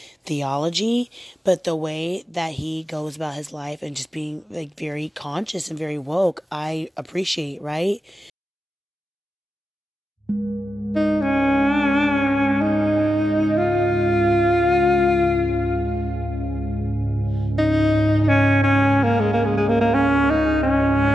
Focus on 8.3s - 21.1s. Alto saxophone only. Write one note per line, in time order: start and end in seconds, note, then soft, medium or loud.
10.96 11.23 D#4 medium
11.22 11.71 C#4 medium
11.71 11.85 D4 medium
11.85 11.99 C#4 medium
11.99 12.12 D4 medium
12.12 12.63 C#4 medium
12.61 13.59 D#4 medium
13.58 16.16 F4 medium
17.58 18.21 D#4 medium
18.21 18.30 D#4 soft
18.29 18.62 C#4 medium
18.63 19.05 C#4 medium
19.04 19.21 A#3 medium
19.20 19.33 G#3 medium
19.34 19.47 A#3 medium
19.45 19.57 G#3 medium
19.57 19.71 G#3 medium
19.69 19.81 A#3 medium
19.81 19.96 A#3 medium
19.94 20.32 C#4 medium
20.30 20.63 D#4 medium
20.63 21.14 C#4 medium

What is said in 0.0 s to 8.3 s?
theology, but the way that he goes about his life and just being like very conscious and very woke, I appreciate, right?